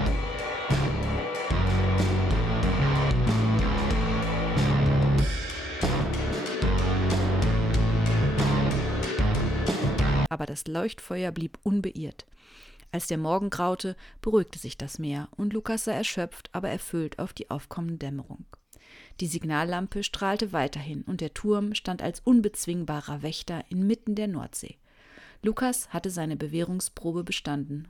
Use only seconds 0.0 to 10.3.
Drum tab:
CC |x-x-x-x-x-x-x-x-|x-x-x-x-x-x-----|x---------------|----------------|
RD |----------------|----------------|--x-x-x-x-x-x-x-|x-x-x-x-x-x-x-x-|
SD |----o-----o-o---|----o--o----o---|----o--o----o---|----o-------o---|
T1 |----------------|-------------o--|----------------|----------------|
T2 |----------------|--------------o-|----------------|----------------|
FT |----------------|---------------o|----------------|----------------|
BD |o--------o----o-|o--o--o-o-------|o--------o----o-|o--------o----o-|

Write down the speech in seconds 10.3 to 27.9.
aber das Leuchtfeuer blieb unbeirrt. Als der Morgen graute, beruhigte sich das Meer, und Lukas sah erschöpft, aber erfüllt auf die aufkommende Dämmerung. Die Signallampe strahlte weiterhin, und der Turm stand als unbezwingbarer Wächter inmitten der Nordsee. Lukas hatte seine Bewährungsprobe bestanden,